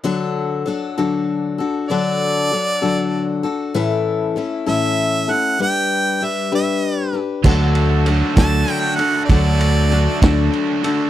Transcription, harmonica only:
X:1
M:6/8
L:1/16
Q:3/8=65
K:D
V:1 name="Harmonica"
z12 | d8- d2 z2 | z6 e4 f2 | g4 e2 e4 z2 |
z6 a3 g f2 | d8 z4 |]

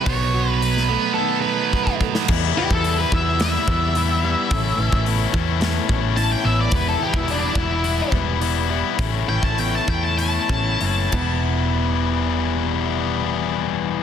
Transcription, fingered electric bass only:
X:1
M:4/4
L:1/16
Q:1/4=108
K:Bphr
V:1 name="Fingered electric bass" clef=bass
B,,,8 z8 | [K:Edor] E,,2 z E,,3 E,,4 E,,6 | A,,,2 A,,, A,,,3 E,,4 A,,,4 A,,,2 | E,,,2 z E,,,3 E,,,4 E,,,6 |
A,,,2 A,,, A,,,3 E,,4 A,,,2 F,,,2 E,,,2- | E,,,16 |]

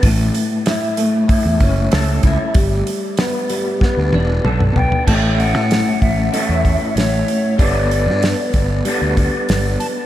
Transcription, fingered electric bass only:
X:1
M:4/4
L:1/16
Q:1/4=95
K:Amix
V:1 name="Fingered electric bass" clef=bass
A,,,2 z6 z E,, F,,,2 C,,2 C,, z | G,,,2 z6 z D,, E,,,2 B,,,2 B,,, z | A,,,3 A,,2 z A,,,2 z E,,2 z A,,,2 z2 | G,,,3 G,,2 z G,,,2 z D,,2 z G,,,2 z2 |]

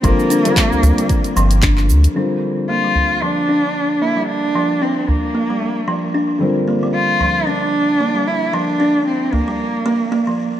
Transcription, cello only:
X:1
M:4/4
L:1/8
Q:"Swing 16ths" 1/4=113
K:Gm
V:1 name="Cello"
B,6 z2 | z2 F2 D3 =E | D2 C B,4 z | z2 F2 D3 =E |
D2 C B,4 z |]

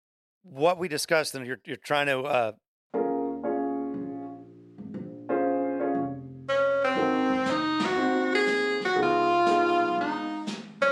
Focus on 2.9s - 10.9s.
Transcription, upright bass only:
X:1
M:4/4
L:1/8
Q:"Swing" 1/4=120
K:Abmix
V:1 name="Upright bass" clef=bass
E,,4 B,,,3 A,,, | B,,,4 F,,,4 | A,,,2 G,,,2 E,,3 E,, | D,,3 _C,, A,,,3 =A,,, |]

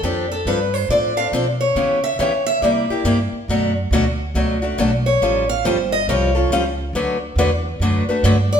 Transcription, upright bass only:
X:1
M:4/4
L:1/8
Q:"Swing" 1/4=139
K:D
V:1 name="Upright bass" clef=bass
=F,,2 G,,2 A,,2 B,,2 | C,2 D,2 =C, z G,, z | F,,2 D,,2 C,,2 B,,,2 | A,,,2 G,,,2 ^B,,,2 C,,2 |
D,,2 E,,2 F,, z G,,2 |]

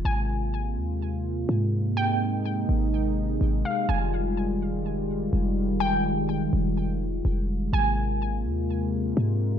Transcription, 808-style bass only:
X:1
M:4/4
L:1/8
Q:1/4=125
K:Ab
V:1 name="808-style bass" clef=bass
A,,,3 E,,3 A,,2- | A,,3 A,,,3 A,,, z | F,,,6 F,,,2- | F,,,3 F,,,3 F,,,2 |
A,,,3 E,,3 A,,2 |]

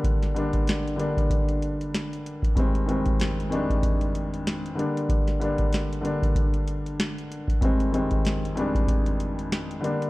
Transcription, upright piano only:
X:1
M:4/4
L:1/8
Q:"Swing 16ths" 1/4=95
K:Fdor
V:1 name="Upright piano" clef=bass
[D,G,B,D] [D,G,B,D] z [D,G,B,D]3 z2 | [F,,E,G,A,C] [F,,E,G,A,C] z [F,,E,G,A,D]3 z [D,G,B,D]- | [D,G,B,D] [D,G,B,D] z [D,G,B,D]3 z2 | [F,,E,G,A,C] [F,,E,G,A,C] z [F,,E,G,A,D]3 z [D,G,B,D] |]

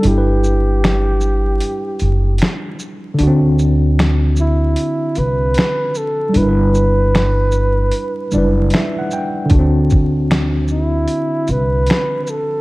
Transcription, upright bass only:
X:1
M:4/4
L:1/8
Q:"Swing 16ths" 1/4=76
K:G
V:1 name="Upright bass" clef=bass
G,,,4 z F,,, z2 | D,,4 z C,, z2 | G,,,4 z F,,, z2 | D,,4 z C,, z2 |]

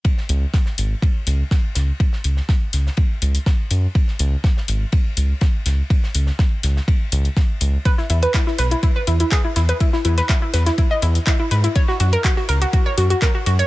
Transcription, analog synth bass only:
X:1
M:4/4
L:1/8
Q:1/4=123
K:C#dor
V:1 name="Analog synth bass" clef=bass
z C,, z G,,, z C,, z C,, | z C,, z C,, z C,, z F,, | z C,, z G,,, z C,, z C,, | z C,, z C,, z C,, z C,, |
z E,, z B,,, z E,, z E,, | z E,, z E,, z E,, z G,, | z F,, z C,, z F,, z F,, |]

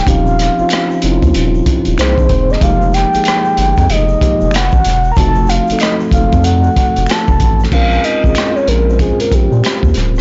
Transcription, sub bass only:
X:1
M:4/4
L:1/16
Q:"Swing 16ths" 1/4=94
K:Bbdor
V:1 name="Sub bass" clef=bass
E,,,3 F,,, z2 F,,, E,, E,,,2 z E,,, C,, B,,, =E,,,2 | F,,,3 G,,, z2 G,,, F,, F,,,2 z F,,, F,,, =A,,, =E,,,2 | F,,,3 _G,,, z2 G,,, F,,3 F,,, F,,, z F,,, =A,,,2 | B,,,2 z A,,, z2 B,,,3 z B,,, B,, z E,, =D,,,2 |]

